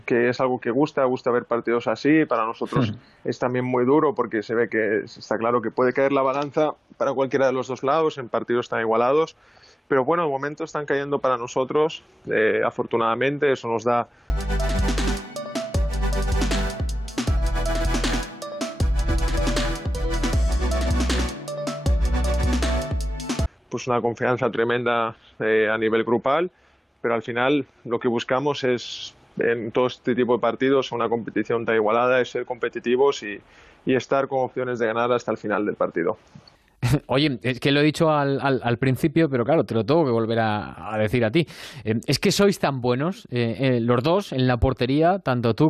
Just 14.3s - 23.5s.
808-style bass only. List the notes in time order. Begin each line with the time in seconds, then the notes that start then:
Already playing: G1
14.79 G1
15.75 G1
16.32 G1
17.28 E1
17.85 E1
18.80 E1
19.38 E1
19.95 E1
20.33 B1
20.91 B1
21.86 B1
22.43 B1
23.39 D2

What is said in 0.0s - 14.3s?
que, es algo que gusta, gusta ver partidos así. Para nosotros hmm. es también muy duro porque se ve que está claro que puede caer la balanza para cualquiera de los dos lados en partidos tan igualados. Pero bueno, de momento están cayendo para nosotros, eh, afortunadamente, eso nos da